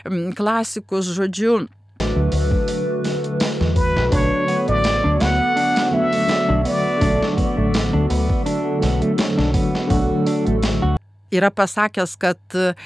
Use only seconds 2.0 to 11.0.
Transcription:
2.00 2.11 A1 medium
2.00 4.08 D3 medium
2.00 4.08 D3 loud
2.00 4.11 F#3 medium
2.00 4.08 A3 medium
2.00 4.13 A3 medium
2.00 4.14 D4 loud
2.00 4.14 E4 medium
2.00 4.08 F#4 medium
2.00 4.10 B4 medium
2.16 2.30 D2 medium
2.32 2.49 D2 medium
2.32 open hi-hat medium
2.51 kick medium
2.68 open hi-hat medium
3.04 snare soft
3.04 open hi-hat medium
3.24 closed hi-hat soft
3.40 snare loud
3.40 open hi-hat medium
3.61 3.98 E2 medium
3.61 snare medium
3.76 4.14 B4 medium
3.76 kick medium
3.76 open hi-hat medium
3.96 4.11 B1 medium
3.96 snare soft
4.08 5.87 D3 loud
4.08 10.97 D3 medium
4.08 5.88 F#3 medium
4.08 9.86 B3 medium
4.08 4.47 D4 loud
4.08 9.86 F#4 medium
4.08 10.97 A4 medium
4.08 kick loud
4.08 open hi-hat medium
4.12 4.30 B1 loud
4.12 5.90 A3 medium
4.12 5.91 B4 loud
4.12 4.68 C#5 loud
4.48 4.66 B3 loud
4.48 open hi-hat medium
4.68 5.00 A1 medium
4.68 4.77 A3 medium
4.68 5.23 D5 loud
4.68 closed hi-hat soft
4.84 snare loud
4.84 open hi-hat medium
5.04 5.19 D2 medium
5.04 5.19 D4 loud
5.20 5.39 D2 medium
5.20 5.55 B3 medium
5.20 5.95 F#5 loud
5.20 snare loud
5.20 open hi-hat medium
5.56 5.91 D4 loud
5.56 open hi-hat medium
5.76 snare loud
5.76 open hi-hat medium
5.91 6.24 D3 medium
5.91 6.25 F#3 medium
5.91 6.25 A3 medium
5.91 6.11 B3 loud
5.91 6.26 D4 loud
5.91 6.69 E5 loud
6.13 6.22 A3 medium
6.13 open hi-hat medium
6.27 6.96 D3 medium
6.27 6.97 F#3 medium
6.27 6.98 A3 medium
6.27 6.98 D5 medium
6.27 snare loud
6.27 open hi-hat medium
6.49 6.64 B1 loud
6.49 6.64 D4 loud
6.65 7.00 B3 medium
6.65 7.38 D5 medium
6.65 open hi-hat medium
6.98 8.76 D3 loud
6.98 8.78 F#3 medium
6.98 7.36 D4 loud
6.98 kick loud
6.98 open hi-hat medium
7.02 7.19 B1 loud
7.02 8.79 A3 medium
7.02 8.80 D5 loud
7.23 snare medium
7.37 7.55 B3 loud
7.37 kick medium
7.37 open hi-hat medium
7.57 7.89 A1 medium
7.57 7.67 A3 medium
7.74 snare loud
7.74 open hi-hat medium
7.93 8.08 D2 medium
7.93 8.08 D4 loud
8.10 8.28 D2 medium
8.10 8.44 B3 medium
8.10 open hi-hat medium
8.30 kick loud
8.46 8.80 D4 loud
8.46 open hi-hat medium
8.80 9.00 B1 medium
8.80 9.13 D3 medium
8.80 9.14 F#3 medium
8.80 9.14 A3 medium
8.80 9.00 B3 loud
8.80 9.15 D4 loud
8.80 snare medium
8.80 open hi-hat medium
9.02 9.11 A3 medium
9.02 closed hi-hat soft
9.16 9.86 D3 medium
9.16 9.86 F#3 medium
9.16 9.87 A3 medium
9.16 9.88 C#5 medium
9.16 snare loud
9.16 open hi-hat medium
9.38 9.53 B1 medium
9.38 9.53 D4 loud
9.38 snare medium
9.54 9.89 B3 medium
9.54 kick medium
9.54 open hi-hat medium
9.75 snare medium
9.87 10.97 D3 loud
9.87 10.97 F#3 medium
9.87 10.25 F#4 loud
9.87 10.97 F#4 medium
9.87 kick loud
9.87 open hi-hat medium
9.91 10.08 B1 loud
9.91 10.97 A3 medium
9.91 10.97 D4 loud
10.27 10.45 D4 loud
10.27 open hi-hat medium
10.46 10.78 A1 medium
10.46 10.56 A3 medium
10.46 closed hi-hat soft
10.63 snare loud
10.63 open hi-hat medium
10.82 10.97 D2 medium
10.82 10.97 F#4 loud

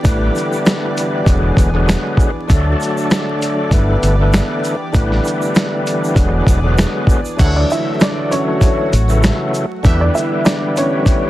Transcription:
0.00 1.23 D3 loud
0.00 1.27 E3 medium
0.00 2.46 D4 medium
0.00 1.25 G4 medium
0.00 2.46 D5 medium
0.05 0.28 A1 loud
0.05 2.47 E3 medium
0.05 1.27 G3 medium
0.05 1.26 A3 medium
0.05 1.25 B3 loud
0.05 kick loud
0.05 closed hi-hat medium
0.05 shaker medium
0.36 shaker soft
0.38 shaker medium
0.53 shaker soft
0.66 snare loud
0.66 closed hi-hat medium
0.66 shaker medium
0.97 closed hi-hat soft
0.97 shaker soft
1.24 1.50 E1 loud
1.24 1.69 D3 medium
1.24 1.70 F#3 medium
1.24 1.70 G#3 medium
1.24 1.71 B3 loud
1.24 2.48 B3 medium
1.24 2.48 G#4 medium
1.24 kick medium
1.24 closed hi-hat medium
1.24 shaker medium
1.57 1.94 E1 loud
1.57 kick loud
1.57 closed hi-hat medium
1.57 shaker medium
1.74 2.30 D3 medium
1.74 2.31 F#3 medium
1.74 2.31 G#3 medium
1.74 2.31 B3 loud
1.89 snare loud
1.89 snare medium
1.89 closed hi-hat medium
1.89 shaker medium
2.17 kick loud
2.17 shaker medium
2.17 shaker soft
2.48 2.73 D2 loud
2.48 3.70 D3 medium
2.48 3.72 F#3 medium
2.48 3.71 F#3 medium
2.48 3.70 A3 medium
2.48 3.71 A3 medium
2.48 3.71 D4 medium
2.48 3.72 D4 loud
2.48 3.70 A4 medium
2.48 6.13 D5 medium
2.48 kick loud
2.48 closed hi-hat loud
2.48 shaker medium
2.80 shaker soft
2.82 shaker medium
2.97 shaker soft
3.11 snare loud
3.11 closed hi-hat medium
3.11 shaker medium
3.42 closed hi-hat medium
3.42 shaker soft
3.71 3.95 G1 loud
3.71 4.15 D3 loud
3.71 4.15 E3 medium
3.71 7.36 E3 medium
3.71 4.16 A3 medium
3.71 4.93 B3 medium
3.71 4.16 B3 loud
3.71 7.36 D4 medium
3.71 6.15 G4 medium
3.71 kick medium
3.71 closed hi-hat medium
3.71 shaker medium
4.03 4.40 G1 loud
4.03 closed hi-hat medium
4.03 shaker medium
4.20 4.75 D3 loud
4.20 4.76 E3 medium
4.20 4.76 A3 medium
4.20 4.77 B3 loud
4.33 snare loud
4.33 snare medium
4.33 closed hi-hat medium
4.33 shaker medium
4.64 shaker medium
4.64 shaker soft
4.93 5.18 A1 loud
4.93 6.12 D3 loud
4.93 6.17 E3 medium
4.93 6.17 G3 medium
4.93 6.15 A3 medium
4.93 6.15 B3 loud
4.93 kick loud
4.93 closed hi-hat medium
4.93 shaker medium
5.12 snare soft
5.25 shaker soft
5.27 shaker medium
5.42 shaker soft
5.55 snare loud
5.55 closed hi-hat medium
5.55 shaker medium
5.87 closed hi-hat medium
5.87 shaker soft
5.87 shaker medium
6.04 shaker soft
6.14 6.40 E1 loud
6.14 6.59 D3 medium
6.14 6.59 F#3 medium
6.14 6.60 G#3 medium
6.14 6.60 B3 loud
6.14 7.38 B3 medium
6.14 7.38 G#4 medium
6.14 7.38 D5 medium
6.14 kick medium
6.14 closed hi-hat medium
6.14 shaker medium
6.47 6.84 E1 loud
6.47 kick loud
6.47 closed hi-hat medium
6.47 shaker medium
6.63 7.20 D3 loud
6.63 7.20 F#3 medium
6.63 7.21 G#3 medium
6.63 7.21 B3 loud
6.78 snare loud
6.78 closed hi-hat medium
6.78 shaker medium
7.07 kick loud
7.07 shaker medium
7.07 shaker soft
7.25 shaker medium
7.37 7.63 D2 loud
7.37 8.93 D3 medium
7.37 8.94 E3 medium
7.37 8.94 F#3 medium
7.37 9.82 F#3 medium
7.37 8.95 A3 loud
7.37 9.82 A3 medium
7.37 7.59 D4 loud
7.37 9.82 F#4 loud
7.37 7.59 C#5 medium
7.37 7.59 F#5 loud
7.37 kick loud
7.37 closed hi-hat loud
7.37 crash loud
7.37 shaker medium
7.56 7.69 D4 medium
7.56 7.69 D5 medium
7.70 7.99 E5 medium
7.70 shaker soft
7.72 7.99 E4 medium
7.72 shaker medium
8.00 8.30 D4 medium
8.00 8.29 D5 medium
8.00 snare loud
8.00 closed hi-hat medium
8.00 shaker medium
8.31 9.37 C#4 medium
8.31 9.36 C#5 medium
8.31 closed hi-hat medium
8.31 shaker medium
8.31 shaker soft
8.61 kick loud
8.61 closed hi-hat medium
8.61 shaker medium
8.93 9.29 A1 medium
8.93 closed hi-hat medium
8.93 shaker medium
9.08 9.65 C#3 medium
9.08 9.65 E3 medium
9.08 9.66 F#3 medium
9.08 9.66 A3 loud
9.08 shaker medium
9.23 snare loud
9.23 closed hi-hat medium
9.23 shaker medium
9.54 shaker soft
9.54 shaker medium
9.83 10.08 E2 loud
9.83 11.29 D3 loud
9.83 11.29 E3 medium
9.83 11.29 G3 medium
9.83 11.29 A3 medium
9.83 10.04 A3 medium
9.83 11.29 B3 loud
9.83 11.29 E4 medium
9.83 11.29 G4 medium
9.83 10.04 G4 loud
9.83 10.04 E5 loud
9.83 kick loud
9.83 closed hi-hat medium
9.83 shaker medium
10.01 10.14 D4 medium
10.01 10.13 D5 medium
10.15 10.43 E4 medium
10.15 10.43 E5 medium
10.15 shaker soft
10.17 shaker medium
10.45 10.73 D4 medium
10.45 10.73 D5 medium
10.45 snare loud
10.45 closed hi-hat medium
10.45 shaker medium
10.77 11.29 C#4 medium
10.77 11.29 C#5 medium
10.77 closed hi-hat medium
10.77 shaker soft
10.77 shaker medium
11.06 kick medium
11.06 closed hi-hat medium
11.06 shaker medium

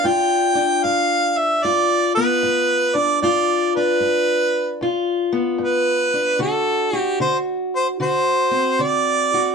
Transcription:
0.00 0.78 G2 medium
0.00 0.55 D4 medium
0.05 1.64 F4 medium
0.05 0.85 G5 loud
0.55 2.94 D4 medium
0.83 1.58 G2 medium
0.83 1.39 F5 loud
1.37 1.65 E5 medium
1.63 2.38 G2 medium
1.63 3.20 F4 medium
1.63 2.15 D5 loud
2.15 3.20 B3 medium
2.15 2.98 B4 loud
2.43 3.17 G2 medium
2.95 3.76 D4 medium
2.95 3.21 D5 medium
3.22 3.97 G2 medium
3.22 4.81 F4 medium
3.22 3.71 D5 medium
3.76 6.13 D4 medium
3.76 4.78 B4 medium
4.00 4.76 G2 medium
4.81 5.56 G2 medium
4.81 6.39 F4 medium
5.33 6.37 B3 medium
5.58 6.35 G2 medium
5.63 6.38 B4 medium
6.14 8.51 D4 medium
6.39 7.15 D3 medium
6.39 6.93 F#4 medium
6.39 6.97 A4 medium
6.93 8.00 F#4 medium
6.93 7.18 G4 medium
7.20 7.95 D3 medium
7.20 7.37 C5 medium
7.76 7.87 C5 medium
8.00 8.75 D3 medium
8.00 9.33 F#4 medium
8.00 8.84 C5 medium
8.51 9.55 C4 medium
8.79 9.54 D3 medium
8.79 9.55 D5 loud
9.34 9.55 F#4 medium

